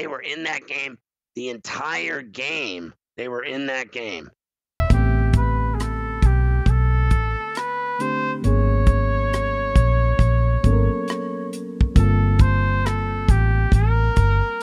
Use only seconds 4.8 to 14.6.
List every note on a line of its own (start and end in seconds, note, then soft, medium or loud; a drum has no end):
4.80 4.92 G4 medium
4.80 4.91 E5 loud
4.89 6.19 A1 medium
4.89 7.95 D3 soft
4.89 7.95 A3 soft
4.89 7.96 B3 soft
4.89 7.97 C4 soft
4.89 5.33 G4 medium
4.89 kick medium
4.89 closed hi-hat medium
4.94 7.97 G4 soft
5.33 5.76 B4 medium
5.33 kick medium
5.33 closed hi-hat medium
5.74 5.83 G#4 soft
5.80 6.27 A4 medium
5.80 cross-stick medium
5.80 closed hi-hat medium
6.22 6.59 B1 medium
6.22 6.71 G4 medium
6.22 kick medium
6.22 closed hi-hat medium
6.66 7.12 B1 medium
6.66 7.59 A4 medium
6.66 kick medium
6.66 closed hi-hat medium
7.11 7.34 A1 medium
7.11 kick medium
7.11 closed hi-hat medium
7.55 8.03 B4 medium
7.55 cross-stick medium
7.55 closed hi-hat medium
7.99 8.43 D3 soft
7.99 8.43 A3 soft
7.99 8.44 C4 soft
7.99 8.44 D4 soft
7.99 8.45 G4 soft
7.99 8.33 C5 medium
7.99 closed hi-hat medium
8.42 9.72 G#1 medium
8.42 10.59 F#3 soft
8.42 10.60 A#3 soft
8.42 10.60 B3 soft
8.42 10.61 C#4 soft
8.42 11.49 C#5 medium
8.42 closed hi-hat medium
8.47 10.62 G#4 medium
8.87 kick medium
8.87 closed hi-hat medium
9.33 cross-stick medium
9.33 closed hi-hat medium
9.76 10.12 A#1 medium
9.76 kick medium
9.76 closed hi-hat medium
10.19 10.55 A#1 medium
10.19 kick medium
10.19 closed hi-hat medium
10.63 10.87 G#1 medium
10.63 11.96 F#3 medium
10.63 11.95 A#3 soft
10.63 11.97 B3 soft
10.63 11.97 C#4 soft
10.63 10.73 A4 soft
10.63 kick medium
10.63 closed hi-hat medium
10.73 12.01 A#4 medium
11.08 cross-stick medium
11.08 closed hi-hat medium
11.53 closed hi-hat medium
11.81 kick medium
11.95 13.25 G1 medium
11.95 14.62 G3 medium
11.95 14.62 A#3 soft
11.95 14.62 C4 soft
11.95 14.62 F4 soft
11.95 12.43 A4 medium
11.95 kick medium
11.95 closed hi-hat medium
12.00 14.62 A5 medium
12.39 12.88 C5 medium
12.39 kick medium
12.39 closed hi-hat medium
12.86 13.32 A4 medium
12.86 cross-stick medium
12.86 closed hi-hat medium
13.28 13.64 A1 medium
13.28 13.74 G4 medium
13.28 kick medium
13.28 closed hi-hat medium
13.72 14.08 A1 medium
13.72 14.62 A#4 medium
13.72 kick medium
13.72 closed hi-hat medium
14.16 14.40 G1 medium
14.16 kick medium
14.16 closed hi-hat medium